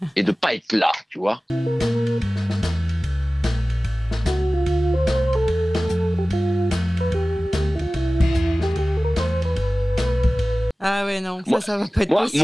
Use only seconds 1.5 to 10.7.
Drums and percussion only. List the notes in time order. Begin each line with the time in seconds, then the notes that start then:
1.80 kick, snare, hi-hat pedal, ride
2.07 ride
2.21 kick, ride
2.36 snare
2.50 snare
2.63 kick, snare, hi-hat pedal, ride
2.89 ride
3.04 kick, ride
3.44 kick, snare, hi-hat pedal, ride
3.70 ride
3.84 kick, ride
4.11 snare
4.26 kick, snare, hi-hat pedal, ride
4.66 kick, ride
5.07 kick, snare, hi-hat pedal, ride
5.33 ride
5.48 kick, ride
5.74 snare, ride
5.89 hi-hat pedal
6.30 kick, ride
6.71 kick, snare, hi-hat pedal, ride
6.97 ride
7.12 kick, ride
7.53 kick, snare, hi-hat pedal, ride
7.79 ride
7.94 kick, ride
8.20 kick, crash
8.34 hi-hat pedal
8.61 snare
8.76 kick, ride
9.16 kick, snare, hi-hat pedal, ride
9.42 ride
9.56 kick, ride
9.97 kick, snare, hi-hat pedal, ride
10.23 kick, ride
10.39 kick, ride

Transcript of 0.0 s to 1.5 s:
et de pas être là, tu vois.